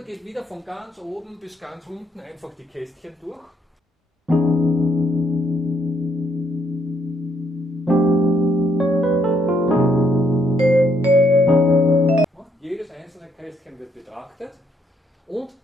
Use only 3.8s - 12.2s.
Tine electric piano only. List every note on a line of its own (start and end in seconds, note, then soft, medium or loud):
4.28 7.83 E3 medium
4.28 7.84 B3 medium
4.28 7.84 C#4 soft
4.28 7.85 D#4 soft
4.28 7.85 G#4 medium
7.87 9.63 F3 medium
7.87 9.63 A3 medium
7.87 9.64 B3 soft
7.87 9.64 D4 soft
7.87 8.77 G4 medium
8.80 9.02 C#5 medium
9.03 9.22 B4 medium
9.24 9.46 A4 medium
9.48 9.90 F4 medium
9.68 11.43 F#3 medium
9.68 11.43 A#3 medium
9.68 9.75 B3 soft
9.68 11.44 D#4 medium
9.68 11.45 G#4 medium
9.76 11.47 C3 medium
11.47 12.25 E3 medium
11.47 12.25 B3 medium
11.47 12.25 C#4 soft
11.47 12.25 D#4 medium
11.47 12.25 G#4 medium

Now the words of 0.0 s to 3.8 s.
geht wieder von ganz oben bis ganz unten einfach die Kästchen durch.